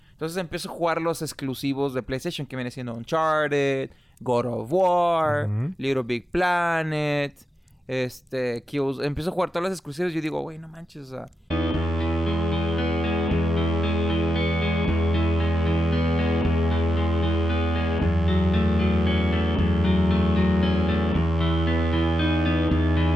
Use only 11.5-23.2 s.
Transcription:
Already playing: E2 E3 D#4
11.50 B3
11.74 E2
12.00 E3
12.26 G#3
12.52 E3
12.78 B3
13.04 G#3
13.30 E2
13.57 E3
13.83 G#3
14.10 E3
14.36 B3
14.62 G#3
14.88 E2
15.14 E3
15.40 G#3
15.66 E3
15.92 B3
16.19 G#3
16.45 E2
16.71 E3
16.97 G#3
17.23 E3
17.50 B3
17.76 G#3
18.01 E2 F#2
18.28 F#3
18.54 A3
18.80 F#3
19.07 C#4
19.33 A3
19.58 E2 F#2
19.85 F#3
20.11 A3
20.36 F#3
20.63 C#4
20.89 A3
21.14 E2
21.40 E3
21.67 B3
21.93 E3
22.19 D#4
22.46 B3
22.71 E2
22.97 E3

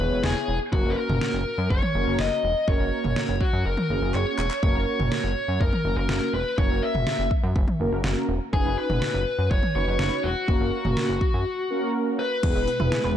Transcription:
Already playing: B4
0.00 E1 B3 E4 G#4 C#5
0.12 E1
0.24 E1 G#4, snare
0.48 E1
0.73 F#1 A#3 C#4 F#4 A#4, kick
0.85 F#1
0.90 B4
0.97 A#4
1.09 F#1, mid tom
1.21 snare
1.34 F#1
1.58 F#2
1.70 F#1 C#5, kick
1.82 mid tom
1.95 F#1 A#3 C#4 F#4 A#4
2.07 F#1
2.19 F#1 D#5, snare
2.43 E1
2.68 F#1 A#3 C#4 F#4 A#4 C#5, kick
2.80 F#1
3.04 F#1, mid tom
3.16 snare
3.29 F#1
3.41 F#4, kick
3.53 F#2
3.65 F#1 A#4
3.77 mid tom
3.90 F#1 A#3 C#4 F#4 G#4
4.02 F#1
4.14 F#1 C#5, clap
4.38 E1, clap
4.51 clap
4.63 F#1 A#3 C#4 F#4 A#4 C#5, kick
4.75 F#1
4.99 F#1, mid tom
5.12 C#5, snare
5.24 F#1
5.48 F#2
5.61 F#1 A#4, kick
5.73 mid tom
5.85 F#1 A#3 C#4 F#4 A#4
5.97 F#1 A#4
6.09 F#1, snare
6.34 E1 B4
6.58 F#1 A#3 C#4 F#4 A#4 C#5, kick
6.70 F#1
6.83 E5
6.94 F#1, mid tom
7.07 snare
7.19 F#1
7.31 kick
7.43 F#2
7.56 F#1, kick
7.68 mid tom
7.80 F#1 A#3 C#4 F#4 A#4
7.92 F#1
8.04 F#1, snare
8.29 E1
8.53 F#1 C#4 D#4 F#4 G#4 B4, kick
8.65 F#1
8.78 B4
8.90 F#1, mid tom
9.02 snare
9.14 F#1
9.39 F#2
9.51 F#1 C#5, kick
9.63 mid tom
9.75 F#1 C#4 D#4 F#4 B4 C#5
9.87 F#1
9.99 F#1, snare
10.24 E1 F#4
10.48 F#1 A#3 C#4 F#4 A#4, kick
10.61 F#1
10.85 F#1, mid tom
10.97 snare
11.09 F#1
11.21 kick
11.34 F#2
11.70 A#3 C#4 F#4 A#4
12.19 B4
12.43 E1 B2 E3 G#3 B3 E4 G#4 B4, kick, closed hi-hat, crash
12.55 E1 G#3
12.68 B3, closed hi-hat
12.80 E1 B3 E4 G#4 B4, mid tom
12.92 G#4, snare, closed hi-hat
13.04 E1 B4

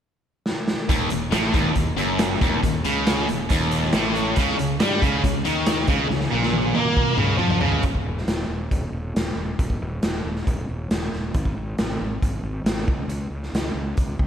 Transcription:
0.46 snare
0.68 snare
0.89 D#1 D#2, kick, closed hi-hat
1.10 D#1 D#2, closed hi-hat
1.31 A1 A2, snare, closed hi-hat
1.53 D#1 D#2, kick, closed hi-hat
1.73 D#1 D#2, kick, closed hi-hat
1.96 F#1 F#2, closed hi-hat
2.19 snare, closed hi-hat
2.41 D#1 D#2, kick, closed hi-hat
2.62 D#1 D#2, kick, closed hi-hat
2.85 C#2 C#3, closed hi-hat
3.07 snare, closed hi-hat
3.28 D#1 D#2, closed hi-hat
3.50 D#1 D#2, kick, closed hi-hat
3.71 closed hi-hat
3.83 snare
3.93 A1 A2, snare, closed hi-hat
4.15 closed hi-hat
4.36 C#2 C#3, kick, closed hi-hat
4.48 snare
4.58 C#2 C#3, closed hi-hat
4.80 G2 G3, snare, closed hi-hat
5.02 C#2 C#3, kick, closed hi-hat
5.23 C#2 C#3, kick, closed hi-hat
5.45 D#2 D#3, closed hi-hat
5.66 snare, closed hi-hat
5.87 C#2 C#3, kick, closed hi-hat
6.09 C#2 C#3, snare
6.20 snare
6.31 A#1 A#2
6.42 snare
6.53 high tom
6.74 A#2 A#3, high tom
6.85 mid tom
6.97 kick
7.08 mid tom
7.17 C#2 C#3, mid tom
7.38 F2 F3, mid tom
7.50 floor tom
7.60 C#2 C#3, floor tom
7.72 floor tom
7.83 D#1, kick, closed hi-hat
7.95 kick
8.05 D#1
8.18 snare
8.27 D#1, snare, closed hi-hat
8.48 D#1
8.71 D#1, kick, closed hi-hat
8.92 D#1
9.16 D#1, snare, closed hi-hat
9.36 D#1
9.59 D#1, kick, closed hi-hat
9.70 kick
9.81 D#1
10.03 D#1, snare, closed hi-hat
10.24 D#1
10.36 snare
10.47 D#1, kick, closed hi-hat
10.69 D#1
10.91 D#1, snare, closed hi-hat
11.13 D#1, snare
11.34 G#1, kick, closed hi-hat
11.45 kick
11.57 G#1
11.78 G#1, snare, closed hi-hat
12.01 G#1
12.22 G#1, kick, closed hi-hat
12.43 G#1
12.64 G#1, snare, closed hi-hat
12.88 C#2, kick
13.08 C#2, closed hi-hat
13.30 C#2
13.43 snare
13.53 C#2, snare, closed hi-hat
13.74 C#2
13.97 C#2, kick, closed hi-hat
14.19 C#2, kick

